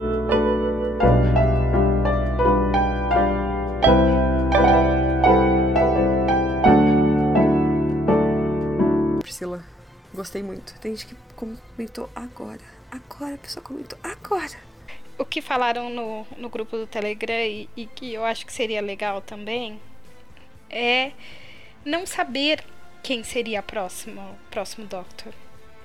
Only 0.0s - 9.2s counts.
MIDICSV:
0, 0, Header, 1, 4, 480
1, 0, Start_track
1, 0, Key_signature, 1, "major"
1, 0, Tempo, 707547
1, 697, Time_signature, 4, 2, 24, 8
1, 6250, End_track
2, 0, Start_track
2, 0, Title_t, "Clean electric guitar"
2, 0, Program_c, 0, 27
2, 0, Note_on_c, 0, 69, 54
2, 0, Note_on_c, 0, 71, 46
2, 208, Note_off_c, 0, 71, 0
2, 217, Note_on_c, 0, 71, 38
2, 908, Note_off_c, 0, 69, 0
2, 911, Note_off_c, 0, 71, 0
2, 2606, Note_on_c, 0, 76, 63
2, 3085, Note_on_c, 0, 74, 47
2, 4190, Note_off_c, 0, 76, 0
2, 4668, Note_off_c, 0, 74, 0
2, 6250, End_track
3, 0, Start_track
3, 0, Title_t, "Grand piano"
3, 0, Program_c, 1, 0
3, 0, Control_c, 1, 64, 127
3, 0, Note_on_c, 1, 35, 57
3, 0, Note_on_c, 1, 47, 50
3, 0, Note_on_c, 1, 57, 61
3, 0, Note_on_c, 1, 62, 54
3, 0, Note_on_c, 1, 66, 53
3, 0, Note_on_c, 1, 69, 58
3, 0, Note_on_c, 1, 71, 64
3, 0, Note_on_c, 1, 74, 84
3, 0, Note_on_c, 1, 76, 75
3, 198, Note_off_c, 1, 74, 0
3, 198, Note_on_c, 1, 74, 75
3, 211, Note_off_c, 1, 69, 0
3, 218, Note_off_c, 1, 57, 0
3, 218, Note_off_c, 1, 62, 0
3, 218, Note_off_c, 1, 66, 0
3, 218, Note_on_c, 1, 57, 46
3, 218, Note_on_c, 1, 62, 51
3, 218, Note_on_c, 1, 66, 49
3, 219, Note_off_c, 1, 71, 0
3, 219, Note_on_c, 1, 71, 58
3, 221, Note_on_c, 1, 69, 57
3, 232, Note_off_c, 1, 76, 0
3, 547, Note_off_c, 1, 57, 0
3, 547, Note_off_c, 1, 62, 0
3, 548, Note_off_c, 1, 66, 0
3, 548, Note_off_c, 1, 71, 0
3, 669, Note_off_c, 1, 35, 0
3, 669, Note_off_c, 1, 47, 0
3, 672, Note_off_c, 1, 69, 0
3, 680, Note_on_c, 1, 77, 82
3, 692, Note_on_c, 1, 55, 66
3, 693, Note_on_c, 1, 47, 55
3, 694, Note_on_c, 1, 65, 52
3, 696, Note_on_c, 1, 62, 53
3, 697, Note_on_c, 1, 35, 55
3, 698, Note_on_c, 1, 71, 67
3, 702, Note_off_c, 1, 74, 0
3, 705, Control_c, 1, 64, 0
3, 712, Note_on_c, 1, 74, 63
3, 818, Control_c, 1, 64, 127
3, 922, Note_on_c, 1, 76, 86
3, 937, Note_off_c, 1, 77, 0
3, 951, Note_on_c, 1, 67, 61
3, 1025, Note_off_c, 1, 55, 0
3, 1026, Note_off_c, 1, 65, 0
3, 1027, Note_off_c, 1, 62, 0
3, 1028, Note_off_c, 1, 71, 0
3, 1167, Note_off_c, 1, 67, 0
3, 1174, Note_on_c, 1, 55, 64
3, 1175, Note_on_c, 1, 62, 55
3, 1177, Note_on_c, 1, 67, 67
3, 1178, Note_on_c, 1, 65, 55
3, 1382, Note_off_c, 1, 74, 0
3, 1392, Note_on_c, 1, 74, 82
3, 1425, Note_off_c, 1, 76, 0
3, 1506, Note_off_c, 1, 55, 0
3, 1507, Note_off_c, 1, 62, 0
3, 1508, Note_off_c, 1, 65, 0
3, 1508, Note_off_c, 1, 67, 0
3, 1620, Note_on_c, 1, 71, 82
3, 1653, Note_off_c, 1, 71, 0
3, 1653, Note_off_c, 1, 74, 0
3, 1657, Note_on_c, 1, 62, 58
3, 1658, Note_on_c, 1, 65, 51
3, 1659, Note_on_c, 1, 55, 64
3, 1663, Note_on_c, 1, 71, 75
3, 1858, Note_on_c, 1, 79, 91
3, 1988, Note_off_c, 1, 55, 0
3, 1990, Note_off_c, 1, 71, 0
3, 2109, Note_on_c, 1, 77, 86
3, 2126, Note_off_c, 1, 79, 0
3, 2127, Note_off_c, 1, 65, 0
3, 2128, Note_off_c, 1, 62, 0
3, 2137, Note_on_c, 1, 65, 56
3, 2138, Note_on_c, 1, 62, 47
3, 2139, Note_on_c, 1, 67, 66
3, 2141, Note_on_c, 1, 55, 57
3, 2147, Note_on_c, 1, 74, 68
3, 2467, Note_off_c, 1, 62, 0
3, 2467, Note_off_c, 1, 65, 0
3, 2467, Note_off_c, 1, 67, 0
3, 2468, Note_off_c, 1, 55, 0
3, 2588, Note_off_c, 1, 47, 0
3, 2590, Note_off_c, 1, 35, 0
3, 2594, Note_off_c, 1, 74, 0
3, 2595, Note_on_c, 1, 79, 84
3, 2618, Note_off_c, 1, 77, 0
3, 2623, Note_on_c, 1, 55, 61
3, 2625, Control_c, 1, 64, 0
3, 2625, Note_on_c, 1, 36, 59
3, 2626, Note_on_c, 1, 48, 53
3, 2627, Note_on_c, 1, 60, 62
3, 2627, Note_on_c, 1, 64, 56
3, 2628, Note_on_c, 1, 71, 80
3, 2629, Note_on_c, 1, 76, 64
3, 2742, Control_c, 1, 64, 127
3, 2948, Note_off_c, 1, 55, 0
3, 2951, Note_off_c, 1, 60, 0
3, 2951, Note_off_c, 1, 64, 0
3, 2951, Note_off_c, 1, 71, 0
3, 3055, Note_off_c, 1, 79, 0
3, 3065, Note_on_c, 1, 79, 94
3, 3098, Note_on_c, 1, 60, 62
3, 3101, Note_on_c, 1, 55, 62
3, 3103, Note_on_c, 1, 71, 71
3, 3105, Note_on_c, 1, 64, 64
3, 3129, Note_off_c, 1, 79, 0
3, 3148, Note_on_c, 1, 78, 75
3, 3174, Note_on_c, 1, 79, 94
3, 3192, Note_off_c, 1, 78, 0
3, 3197, Note_off_c, 1, 71, 0
3, 3198, Note_off_c, 1, 76, 0
3, 3207, Note_on_c, 1, 71, 67
3, 3209, Note_on_c, 1, 76, 63
3, 3423, Note_off_c, 1, 60, 0
3, 3425, Note_off_c, 1, 55, 0
3, 3427, Note_off_c, 1, 64, 0
3, 3552, Note_on_c, 1, 78, 87
3, 3564, Note_on_c, 1, 60, 59
3, 3566, Note_on_c, 1, 55, 71
3, 3566, Note_on_c, 1, 69, 75
3, 3570, Note_on_c, 1, 64, 62
3, 3573, Note_off_c, 1, 71, 0
3, 3575, Note_off_c, 1, 79, 0
3, 3583, Note_on_c, 1, 71, 67
3, 3895, Note_off_c, 1, 60, 0
3, 3895, Note_off_c, 1, 76, 0
3, 3896, Note_off_c, 1, 55, 0
3, 3896, Note_off_c, 1, 69, 0
3, 3898, Note_off_c, 1, 64, 0
3, 3905, Note_on_c, 1, 76, 91
3, 3930, Note_off_c, 1, 78, 0
3, 3931, Note_off_c, 1, 71, 0
3, 3938, Note_on_c, 1, 67, 59
3, 3941, Note_on_c, 1, 71, 58
3, 4038, Note_on_c, 1, 55, 60
3, 4040, Note_on_c, 1, 74, 61
3, 4041, Note_on_c, 1, 64, 47
3, 4044, Note_on_c, 1, 60, 52
3, 4263, Note_on_c, 1, 79, 85
3, 4286, Note_off_c, 1, 76, 0
3, 4371, Note_off_c, 1, 55, 0
3, 4372, Note_off_c, 1, 64, 0
3, 4372, Note_off_c, 1, 74, 0
3, 4374, Note_off_c, 1, 60, 0
3, 4502, Note_off_c, 1, 36, 0
3, 4502, Note_off_c, 1, 48, 0
3, 4503, Note_off_c, 1, 67, 0
3, 4504, Note_on_c, 1, 78, 85
3, 4505, Note_off_c, 1, 71, 0
3, 4514, Note_on_c, 1, 54, 70
3, 4515, Note_on_c, 1, 38, 53
3, 4515, Note_on_c, 1, 57, 63
3, 4516, Note_on_c, 1, 69, 73
3, 4517, Note_on_c, 1, 50, 61
3, 4519, Note_on_c, 1, 62, 59
3, 4521, Note_off_c, 1, 79, 0
3, 4528, Note_on_c, 1, 74, 63
3, 4532, Control_c, 1, 64, 0
3, 4639, Control_c, 1, 64, 127
3, 4848, Note_off_c, 1, 54, 0
3, 4849, Note_off_c, 1, 57, 0
3, 4849, Note_off_c, 1, 69, 0
3, 4850, Note_off_c, 1, 62, 0
3, 4988, Note_on_c, 1, 76, 82
3, 4995, Note_on_c, 1, 57, 61
3, 4997, Note_on_c, 1, 62, 56
3, 4998, Note_on_c, 1, 54, 64
3, 4998, Note_on_c, 1, 64, 67
3, 5008, Note_off_c, 1, 78, 0
3, 5013, Note_on_c, 1, 69, 63
3, 5330, Note_off_c, 1, 57, 0
3, 5331, Note_off_c, 1, 54, 0
3, 5331, Note_off_c, 1, 62, 0
3, 5331, Note_off_c, 1, 64, 0
3, 5460, Note_off_c, 1, 74, 0
3, 5472, Note_off_c, 1, 69, 0
3, 5477, Note_on_c, 1, 62, 62
3, 5480, Note_on_c, 1, 57, 61
3, 5482, Note_on_c, 1, 54, 62
3, 5482, Note_on_c, 1, 69, 74
3, 5483, Note_on_c, 1, 74, 72
3, 5492, Note_off_c, 1, 76, 0
3, 5499, Note_on_c, 1, 66, 54
3, 5814, Note_off_c, 1, 62, 0
3, 5815, Note_off_c, 1, 57, 0
3, 5817, Note_off_c, 1, 54, 0
3, 5817, Note_off_c, 1, 69, 0
3, 5961, Note_on_c, 1, 54, 56
3, 5966, Note_on_c, 1, 62, 54
3, 5966, Note_on_c, 1, 64, 61
3, 5969, Note_on_c, 1, 57, 51
3, 6185, Note_off_c, 1, 74, 0
3, 6250, Note_off_c, 1, 38, 0
3, 6250, Note_off_c, 1, 50, 0
3, 6250, Note_off_c, 1, 54, 0
3, 6250, Note_off_c, 1, 57, 0
3, 6250, Note_off_c, 1, 62, 0
3, 6250, Note_off_c, 1, 64, 0
3, 6250, Note_off_c, 1, 66, 0
3, 6250, End_track
4, 0, Start_track
4, 0, Title_t, "Fingered electric bass"
4, 0, Program_c, 2, 33
4, 0, Note_on_c, 2, 35, 66
4, 671, Note_off_c, 2, 35, 0
4, 699, Note_on_c, 2, 35, 64
4, 2591, Note_off_c, 2, 35, 0
4, 2617, Note_on_c, 2, 36, 74
4, 4498, Note_off_c, 2, 36, 0
4, 4526, Note_on_c, 2, 38, 82
4, 6250, Note_off_c, 2, 38, 0
4, 6250, End_track
0, 0, End_of_file